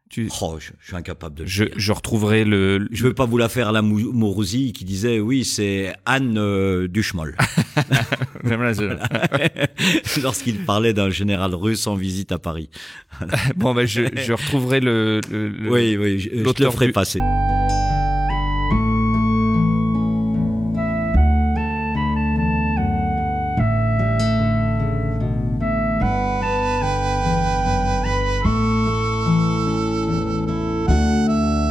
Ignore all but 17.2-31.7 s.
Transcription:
Already playing: upright bass G1, steel-string acoustic guitar G2 D3 B3, clarinet G5
17.49 steel-string acoustic guitar B3
17.69 steel-string acoustic guitar D4
17.89 steel-string acoustic guitar D3
18.29 steel-string acoustic guitar A4, clarinet B5
18.70 upright bass A1, steel-string acoustic guitar A2, clarinet C#6
19.14 steel-string acoustic guitar A3
19.54 steel-string acoustic guitar E3
19.94 steel-string acoustic guitar C#4
20.34 steel-string acoustic guitar E2
20.74 steel-string acoustic guitar E4, clarinet E5
21.14 steel-string acoustic guitar D2, upright bass D2, clarinet F#5
21.55 steel-string acoustic guitar A3, clarinet A5
21.95 steel-string acoustic guitar D3, clarinet B5
22.16 clarinet A5
22.36 steel-string acoustic guitar E2, clarinet A5
22.77 steel-string acoustic guitar F#2, clarinet F#5
23.18 steel-string acoustic guitar G2
23.57 upright bass A1, steel-string acoustic guitar A2, clarinet E5
23.99 steel-string acoustic guitar G3
24.19 steel-string acoustic guitar A3
24.39 steel-string acoustic guitar D3
24.80 steel-string acoustic guitar C#3
25.20 steel-string acoustic guitar B2
25.60 steel-string acoustic guitar A2, clarinet E5
26.00 upright bass G1, steel-string acoustic guitar G2, harmonica B4, clarinet F#5
26.41 steel-string acoustic guitar B3, clarinet A5
26.81 steel-string acoustic guitar D3, clarinet G5
27.23 steel-string acoustic guitar E2
27.64 steel-string acoustic guitar F#2
28.05 steel-string acoustic guitar G2, clarinet B5
28.43 upright bass A1, steel-string acoustic guitar A2, harmonica A4, clarinet C#6
28.87 steel-string acoustic guitar A3
29.26 steel-string acoustic guitar E3
29.67 steel-string acoustic guitar C#4
30.07 steel-string acoustic guitar E2
30.46 steel-string acoustic guitar E4, harmonica A4
30.87 upright bass D2, steel-string acoustic guitar D2 A3 D4 F#4, harmonica F#5
31.28 harmonica E5

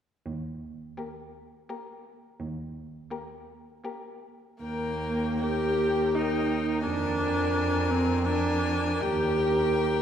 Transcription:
0.26 cello D#2
0.98 viola A#3, violin G4 A#4
1.69 viola A#3, violin G4 A#4
2.40 cello D#2
3.11 viola A#3, violin G4 A#4
3.84 viola A#3, violin G4 A#4
4.63 cello D#2, viola A#3, violin A#4 G5
5.42 viola G4, violin A#4 G5
6.15 viola D#4, violin A#4 G5
6.85 cello F2, viola D4, violin A#4 G#5
7.91 viola C4
8.26 viola D4, violin A#4 G#5
9.01 cello D#2, viola G4, violin A#4 G5

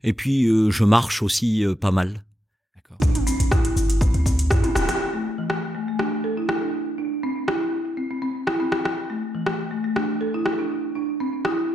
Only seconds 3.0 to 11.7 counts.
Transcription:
3.02 808-style bass A1, marimba D4, kick, shaker
3.15 closed hi-hat, mid tom, shaker
3.27 marimba C4, shaker
3.40 808-style bass A1, closed hi-hat, shaker
3.51 marimba E4, kick, cross-stick, shaker
3.65 closed hi-hat, shaker
3.76 808-style bass G1, shaker
3.90 closed hi-hat, shaker
4.01 marimba C4, kick, shaker
4.14 808-style bass D2, marimba C4, closed hi-hat, shaker
4.26 marimba C4, kick, shaker
4.39 closed hi-hat, shaker
4.50 808-style bass G2, marimba E4, kick, cross-stick, shaker
4.64 marimba C4, closed hi-hat, mid tom, shaker
4.75 808-style bass D1, cross-stick, mid tom, shaker
4.89 cross-stick, closed hi-hat, shaker
5.14 marimba A3
5.38 marimba E3
5.50 cross-stick
5.75 marimba A3
5.88 marimba A3
5.99 marimba D4, cross-stick
6.24 marimba A4
6.37 marimba E4
6.49 cross-stick
6.62 marimba D4
6.98 marimba D4
7.23 marimba C4
7.48 marimba E4, cross-stick
7.97 marimba C4
8.11 marimba C4
8.22 marimba C4
8.47 marimba E4, cross-stick
8.60 marimba C4
8.72 cross-stick
8.85 cross-stick
9.10 marimba A3
9.35 marimba E3
9.46 cross-stick
9.71 marimba A3
9.84 marimba A3
9.96 marimba D4, cross-stick
10.21 marimba A4
10.34 marimba E4
10.46 cross-stick
10.59 marimba D4
10.96 marimba D4
11.20 marimba C4
11.45 marimba E4, cross-stick

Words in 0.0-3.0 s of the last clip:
et puis euh, je marche aussi euh, pas mal. D'accord.